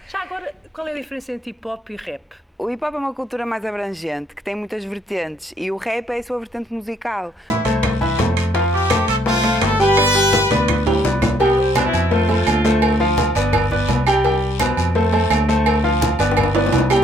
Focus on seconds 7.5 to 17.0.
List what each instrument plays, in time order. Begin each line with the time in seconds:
Already playing: horn section E4
7.65 fingered electric bass C2, grand piano A3 A4 C5, high bongo, high conga, high timbale, short guiro
7.83 high bongo, high conga, low conga, high timbale, long guiro, claves
8.01 grand piano E3 E4 E5, high bongo, high conga, low conga
8.18 fingered electric bass F2, grand piano A3 A4 C5, high bongo, low bongo, high conga, high timbale, low timbale, short guiro
8.37 high timbale, short guiro, claves
8.54 grand piano F3 F4 F5, high bongo, high conga, high timbale, long guiro
8.73 horn section G4, high conga
8.90 grand piano A3 A4 C5, high bongo, high conga, high timbale, low timbale, short guiro, claves
9.08 fingered electric bass C2, horn section A4, high conga, high timbale, short guiro
9.26 grand piano A3 A4 C5, horn section F4, high bongo, high conga, long guiro
9.44 grand piano A3 A4 C5, high conga, high timbale
9.61 fingered electric bass G1, horn section A4, high bongo, low bongo, high conga, high timbale, low timbale, short guiro, claves
9.80 grand piano G3 G4 G5, horn section B4, short guiro
9.97 grand piano B3 B4 D5, high bongo, high conga, high timbale, long guiro, claves
10.15 grand piano G3 G4 G5, high conga, high timbale
10.33 high bongo, high conga, low timbale, short guiro
10.50 fingered electric bass D2, grand piano B3 B4 D5, high bongo, high conga, high timbale, short guiro
10.68 low bongo, low conga, high timbale, long guiro, claves
10.86 grand piano G3 G4 G5, low conga, high timbale
11.04 fingered electric bass C2, grand piano B3 B4 D5, low bongo, short guiro
11.22 low bongo, low conga, low timbale, short guiro, claves
11.40 grand piano G3 G4 G5, saxophone section B3, cowbell, high conga, low agogo, long guiro
11.58 saxophone section C4, high conga
11.75 grand piano B2 B4 C5, saxophone section D4, cowbell, high conga, low timbale, low agogo, short guiro, claves
11.85 saxophone section E4
11.93 fingered electric bass F2, high conga, low agogo, short guiro
12.11 grand piano A3 A4 C5, saxophone section F4, cowbell, high conga, long guiro
12.29 grand piano A3 A4 C5, saxophone section F4, high conga, low agogo
12.47 fingered electric bass D2, cowbell, high conga, low timbale, low agogo, short guiro, claves
12.65 grand piano A3 A4 C5, cowbell, short guiro
12.82 cowbell, high conga, low agogo, long guiro, claves
13.00 grand piano F3 F4 F5, high conga
13.18 cowbell, high conga, low timbale, low agogo, short guiro
13.35 fingered electric bass G1, grand piano B3 B4 D5, cowbell, high conga, low agogo, short guiro
13.53 cowbell, high conga, low conga, low agogo, long guiro, claves
13.71 grand piano B3 B4 D5, high conga, low conga
13.88 fingered electric bass C2, cowbell, high conga, low timbale, low agogo, short guiro
14.07 grand piano G3 G4 G5, low agogo, short guiro, claves
14.24 grand piano G3 G4 G5, cowbell, high conga, low agogo, long guiro
14.42 high conga
14.60 grand piano B2 B4 C5, cowbell, high conga, low timbale, low agogo, short guiro, claves
14.77 fingered electric bass F2, high conga, low agogo, short guiro
14.95 grand piano A3 A4 C5, cowbell, high conga, long guiro
15.12 grand piano A3 A4 C5, high conga, low agogo
15.30 fingered electric bass D2, cowbell, high conga, low timbale, low agogo, short guiro, claves
15.49 grand piano A3 A4 C5, cowbell, short guiro
15.66 cowbell, high conga, low agogo, long guiro, claves
15.84 grand piano F3 F4 F5, high conga
16.01 cowbell, high conga, low timbale, low agogo, short guiro
16.19 fingered electric bass G1, grand piano B3 B4 D5, cowbell, high bongo, high conga, low agogo, short guiro
16.31 high bongo
16.37 cowbell, high conga, low conga, low agogo, long guiro, claves
16.43 high bongo
16.55 grand piano B3 B4 D5, low bongo, high conga, high timbale
16.67 low bongo
16.72 fingered electric bass C2, cowbell, high conga, high timbale, low agogo, short guiro
16.78 low bongo
16.90 grand piano G3 G4 G5, low timbale, low agogo, short guiro, claves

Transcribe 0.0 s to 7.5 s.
Já agora, qual é a diferença entre hip hop e rap? O hip hop é uma cultura mais abrangente, que tem muitas vertentes, e o rap é a sua vertente musical.